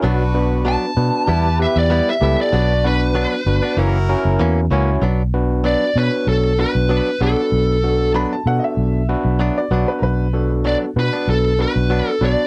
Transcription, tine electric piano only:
X:1
M:4/4
L:1/8
Q:"Swing 16ths" 1/4=96
K:Bm
V:1 name="Tine electric piano"
z [B,DFB]2 [B,DFB] z [B,EGB]2 [B,EGA] | z [B,DFB]2 [B,DFB] z [CEF^A]2 [CEFc] | z [B,DFB]2 [B,DFc]2 [B,DFB]2 [B,DFB]- | [B,DFB] [B,DFA]2 [B,DFA]2 [B,DFB]2 [B,DFB]- |
[B,DFB] [B,DFA]2 [B,DFB]2 [B,DFB]2 [B,DFB] |]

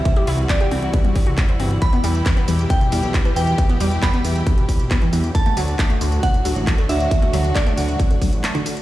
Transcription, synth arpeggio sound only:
X:1
M:4/4
L:1/16
Q:1/4=136
K:Em
V:1 name="Synth arpeggio sound" clef=bass
C G E z G G C z B, G, G F C c C z | E, B, G, z B, B, E, z D, B,, G, z B, E, E, z | E, B, G, z B, B, E, z D, B,, G, z B, E, E, z | D, A, F, z A, A, D, z C, A,, F, z A, D, D, z |
D, A, F, z A, A, D, z C, A,, F, z A, D, D, z |]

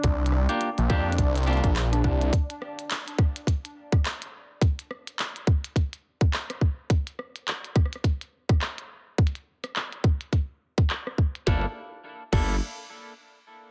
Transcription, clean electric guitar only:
X:1
M:4/4
L:1/16
Q:"Swing 16ths" 1/4=105
K:Gdor
V:1 name="Clean electric guitar"
z3 [B,DFG] z2 [B,DFG] z3 [B,DFG] z4 z | z16 | z16 | z16 |
z16 | [B,DEA] z4 z [B,DEA]2 z8 |]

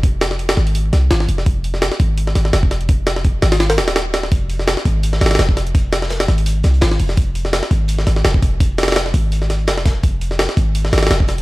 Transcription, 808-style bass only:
X:1
M:4/4
L:1/8
Q:"Swing 16ths" 1/4=168
K:Fm
V:1 name="808-style bass" clef=bass
F,,,3 A,,,2 C,, A,,, F,,, | F,,,2 z A,,,2 A,,, F,,,2- | F,,,3 A,,,2 E,,,3 | F,,,2 z A,,,2 A,,, F,,,2- |
F,,,3 A,,,2 C,, A,,, F,,, | F,,,2 z A,,,2 A,,, F,,,2- | F,,,3 A,,,3 F,,,2 | F,,,2 z A,,,2 A,,, F,,,2 |]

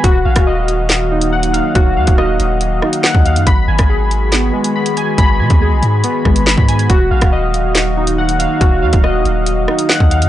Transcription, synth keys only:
X:1
M:4/4
L:1/8
Q:1/4=140
K:Ebm
V:1 name="Synth keys"
G f e3 E g f | G f e3 E g f | c' a A2 C A, c' a | c' a A2 C A, c' a |
G f e3 E g f | G f e3 E g f |]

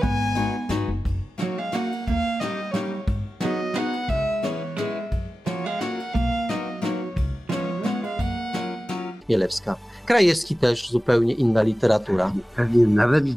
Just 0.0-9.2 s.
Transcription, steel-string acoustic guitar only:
X:1
M:3/4
L:1/8
Q:"Swing" 1/4=176
K:G#m
V:1 name="Steel-string acoustic guitar"
z2 [G,B,DF] z [G,B,DF] z | [K:F#] z2 [A,CDF] z [A,CDF] z | z2 [A,CD=G] z [A,CDG] z | z2 [B,DFG] z [B,DFG] z |
z2 [B,C=EG] z [B,CEG] z | z2 [A,CEF] z [A,CEF] z | z2 [A,B,DF] z [A,B,DF] z | z2 [G,B,CE] z [G,B,CE] z |
z2 [F,A,CE] z [F,A,CE] z |]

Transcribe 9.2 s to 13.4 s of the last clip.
Chmielewska. Krajewski też zupełnie inna literatura. Pewnie nawet